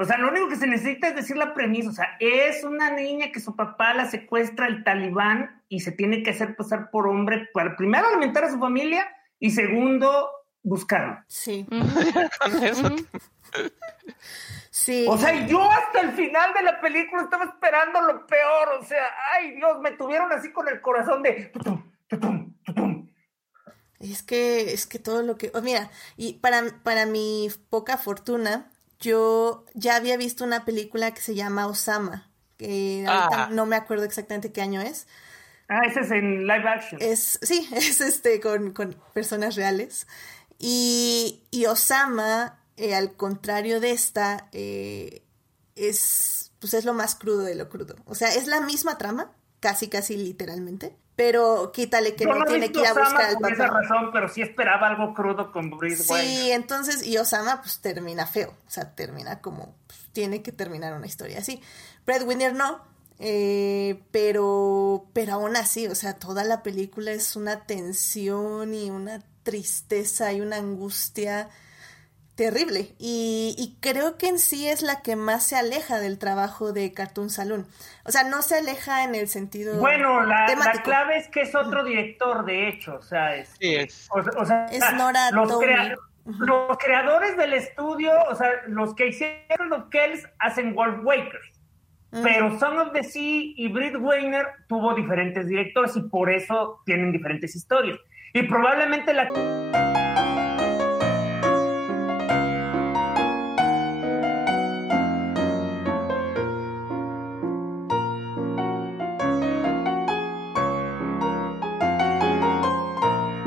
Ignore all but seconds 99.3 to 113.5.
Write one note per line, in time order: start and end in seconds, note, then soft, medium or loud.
99.35 99.72 D#3 medium
99.35 99.72 C4 medium
99.35 99.73 G4 medium
99.35 99.76 D#5 loud
99.73 100.16 C#2 medium
99.73 99.96 F5 loud
99.95 100.17 G#5 loud
100.16 100.57 C#4 medium
100.16 100.57 F4 medium
100.16 100.39 G5 loud
100.37 100.59 F5 loud
100.58 100.97 G#3 medium
100.58 100.97 C#4 medium
100.58 100.98 F4 medium
100.58 100.80 D#5 loud
100.80 101.01 C#5 loud
101.00 101.42 A#1 loud
101.00 101.43 D#5 loud
101.43 101.85 C#4 medium
101.43 101.85 F4 medium
101.43 102.09 C#5 loud
101.88 102.26 G3 medium
101.88 102.27 C#4 medium
101.88 102.27 F4 medium
102.09 102.20 F5 medium
102.20 102.30 D#5 loud
102.29 102.72 C#2 loud
102.29 102.95 F5 loud
102.73 103.13 C#4 medium
102.73 103.13 F4 medium
102.95 103.16 A#5 loud
103.16 103.55 A#3 medium
103.16 103.55 C#4 medium
103.16 103.56 F4 medium
103.16 103.59 G#5 loud
103.58 104.01 D#2 medium
103.58 104.24 F#5 loud
104.03 104.44 B3 medium
104.03 104.44 D#4 medium
104.23 104.46 F5 loud
104.47 104.87 F#3 medium
104.47 104.88 B3 medium
104.47 104.88 D#4 medium
104.47 104.91 F#5 loud
104.90 105.36 F2 medium
104.90 105.33 A3 medium
104.90 105.33 C4 medium
104.90 105.34 D#4 medium
104.90 105.36 F5 loud
105.36 105.85 F#2 medium
105.36 105.82 F3 medium
105.36 105.83 A#3 medium
105.36 105.83 C#4 medium
105.36 105.86 D#5 loud
105.86 106.36 F2 medium
105.86 106.33 F3 soft
105.86 106.33 A3 medium
105.86 106.34 F4 medium
105.86 106.11 C#5 medium
106.10 106.36 C5 medium
106.36 106.88 A#2 medium
106.36 107.41 A#4 loud
106.90 107.38 C#4 medium
106.90 107.38 F4 medium
107.42 107.87 F3 medium
107.42 107.87 C#4 medium
107.42 107.87 F4 medium
107.90 108.35 A#2 medium
107.90 108.55 A#4 medium
107.90 108.58 A#5 loud
108.37 109.18 F3 soft
108.37 109.18 A#3 medium
108.37 109.18 C#4 medium
108.58 108.98 F#4 medium
108.58 109.01 F#5 medium
109.00 109.20 F4 medium
109.00 109.21 F5 medium
109.19 109.63 C#2 medium
109.19 109.41 C#4 medium
109.19 109.41 C#5 loud
109.42 109.63 D#4 medium
109.42 109.64 D#5 loud
109.64 110.53 F3 medium
109.64 110.53 A#3 medium
109.64 110.54 C#4 medium
109.64 109.85 F4 medium
109.64 109.86 F5 medium
109.86 110.07 F#4 medium
109.86 110.08 F#5 medium
110.08 110.54 G#4 medium
110.08 110.56 G#5 loud
110.55 110.98 C#2 medium
110.55 111.17 C#5 medium
110.55 111.21 C#6 loud
111.00 111.78 F3 medium
111.00 111.78 G#3 medium
111.00 111.78 C#4 medium
111.21 111.60 A#4 medium
111.21 111.62 A#5 loud
111.62 111.81 G#4 medium
111.62 111.81 G#5 medium
111.81 112.20 F2 medium
111.81 112.00 F4 medium
111.81 112.00 F5 loud
111.99 112.20 F#4 medium
111.99 112.21 F#5 loud
112.21 112.99 F3 medium
112.21 112.99 G#3 medium
112.21 112.99 C#4 medium
112.21 112.41 G#4 medium
112.21 112.42 G#5 loud
112.42 112.62 A#4 medium
112.42 112.63 A#5 loud
112.63 112.95 C5 medium
112.63 112.95 C6 loud
112.97 113.03 C6 medium
113.02 113.43 A#1 medium
113.02 113.46 A#4 medium
113.02 113.46 A#5 loud